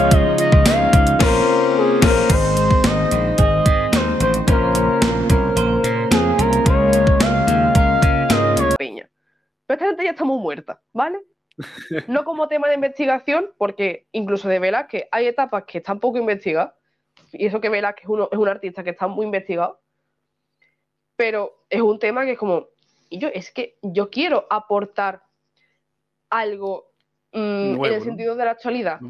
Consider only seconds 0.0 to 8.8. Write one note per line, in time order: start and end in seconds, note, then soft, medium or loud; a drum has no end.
0.00 0.24 C#2 loud
0.00 2.27 C#3 medium
0.00 0.11 F3 medium
0.00 1.17 G#3 medium
0.00 0.66 C#4 medium
0.00 1.16 C#4 medium
0.00 1.18 D#4 medium
0.00 1.20 D#4 medium
0.00 1.18 F4 medium
0.00 1.19 F4 medium
0.00 1.19 C#5 medium
0.00 0.14 F5 loud
0.11 0.37 F3 medium
0.11 0.40 D#5 loud
0.11 kick loud
0.11 closed hi-hat medium
0.38 0.92 F3 medium
0.38 0.65 D#5 loud
0.38 closed hi-hat medium
0.52 0.62 C#2 loud
0.52 kick loud
0.65 0.85 C#2 medium
0.65 1.21 D#4 medium
0.65 1.23 F5 loud
0.65 snare loud
0.65 closed hi-hat medium
0.65 tambourine medium
0.93 1.13 C#2 medium
0.93 1.21 F3 medium
0.93 kick medium
0.93 closed hi-hat medium
1.07 closed hi-hat medium
1.19 1.39 A#1 loud
1.19 1.38 A#3 loud
1.19 2.29 A#3 medium
1.19 2.29 C4 medium
1.19 1.39 C#4 loud
1.19 1.39 F4 loud
1.19 1.76 A#4 medium
1.19 1.40 A#4 loud
1.19 kick loud
1.19 snare loud
1.19 crash medium
1.28 1.44 C5 loud
1.78 2.06 G#4 medium
2.01 2.21 A#1 loud
2.01 2.20 A#3 loud
2.01 2.21 C#4 loud
2.01 2.21 F4 loud
2.01 2.22 A#4 loud
2.01 2.33 A#4 loud
2.01 kick loud
2.01 snare loud
2.01 crash medium
2.10 2.26 C5 loud
2.28 2.69 G#1 loud
2.28 4.45 D#3 medium
2.28 4.43 G#3 medium
2.28 4.45 G#3 medium
2.28 4.44 C4 medium
2.28 2.57 C4 medium
2.28 4.44 D#4 medium
2.28 6.62 C5 medium
2.28 4.44 C5 medium
2.28 2.88 C5 loud
2.28 kick loud
2.28 closed hi-hat medium
2.28 crash medium
2.57 3.11 C4 medium
2.57 closed hi-hat medium
2.71 kick medium
2.84 3.04 G#1 medium
2.84 3.92 D#4 medium
2.84 3.40 D#5 loud
2.84 snare loud
2.84 closed hi-hat medium
3.11 3.31 A#1 medium
3.11 3.66 C4 medium
3.11 closed hi-hat medium
3.38 3.58 G#1 medium
3.38 4.53 G#4 medium
3.38 3.97 D#5 loud
3.38 kick medium
3.38 closed hi-hat medium
3.66 3.85 G#2 medium
3.66 4.20 C4 medium
3.66 kick medium
3.66 closed hi-hat medium
3.92 4.12 D#2 medium
3.92 4.53 D#4 medium
3.92 4.22 C5 medium
3.92 snare loud
3.92 closed hi-hat medium
4.20 4.40 A1 medium
4.20 4.47 C4 medium
4.20 4.34 C5 medium
4.20 closed hi-hat medium
4.34 closed hi-hat medium
4.47 4.87 A#1 loud
4.47 8.76 C#3 medium
4.47 6.62 A#3 medium
4.47 8.76 A#3 medium
4.47 4.75 C#4 medium
4.47 6.62 C#4 medium
4.47 6.62 F4 medium
4.47 5.27 A#4 loud
4.47 6.63 C5 medium
4.47 kick medium
4.47 closed hi-hat medium
4.75 5.29 C#4 medium
4.75 closed hi-hat medium
5.01 5.21 A#1 medium
5.01 6.11 F4 medium
5.01 snare loud
5.01 closed hi-hat medium
5.30 5.49 C2 medium
5.30 5.84 C#4 medium
5.30 6.08 A#4 loud
5.30 kick medium
5.30 closed hi-hat medium
5.56 5.76 A#1 medium
5.56 6.72 C5 medium
5.56 closed hi-hat medium
5.83 6.03 A#2 medium
5.83 6.38 C#4 medium
5.83 closed hi-hat medium
6.11 6.31 F2 medium
6.11 7.20 F4 medium
6.11 6.42 G#4 medium
6.11 snare loud
6.11 closed hi-hat medium
6.38 6.58 C2 medium
6.38 6.93 C#4 medium
6.38 6.67 A#4 loud
6.38 closed hi-hat medium
6.53 closed hi-hat soft
6.64 7.05 C#2 loud
6.64 8.26 G#3 medium
6.64 8.76 G#3 medium
6.64 8.26 C#4 medium
6.64 8.76 F4 medium
6.64 8.27 F4 medium
6.64 8.27 A#4 medium
6.64 7.23 C#5 loud
6.64 kick loud
6.64 closed hi-hat medium
6.93 7.46 C#4 medium
6.93 closed hi-hat medium
7.07 kick medium
7.20 7.40 C#2 loud
7.20 8.28 F4 medium
7.20 7.76 F5 loud
7.20 snare loud
7.20 closed hi-hat medium
7.47 7.67 D#2 medium
7.47 8.01 C#4 medium
7.47 closed hi-hat medium
7.75 7.95 C#2 loud
7.75 8.76 A#4 medium
7.75 8.33 F5 loud
7.75 kick medium
7.75 closed hi-hat medium
8.02 8.22 C#3 medium
8.02 8.55 C#4 medium
8.02 kick medium
8.02 closed hi-hat medium
8.29 8.56 G#2 medium
8.29 8.76 G#3 soft
8.29 8.76 C#4 soft
8.29 8.76 F4 medium
8.29 8.76 F4 soft
8.29 8.76 A#4 soft
8.29 8.58 D#5 loud
8.29 snare loud
8.29 closed hi-hat medium
8.56 8.76 D2 medium
8.56 8.76 C#4 medium
8.56 8.76 C#5 loud
8.56 closed hi-hat medium
8.71 closed hi-hat medium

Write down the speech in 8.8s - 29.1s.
peña. Pero esta gente ya está muy muerta, ¿vale? No como tema de investigación, porque incluso de Velázquez hay etapas que están poco investigadas, y eso que Velázquez es, uno, es un artista que está muy investigado, pero es un tema que es como, y yo, es que yo quiero aportar algo mm, en el sentido de la actualidad.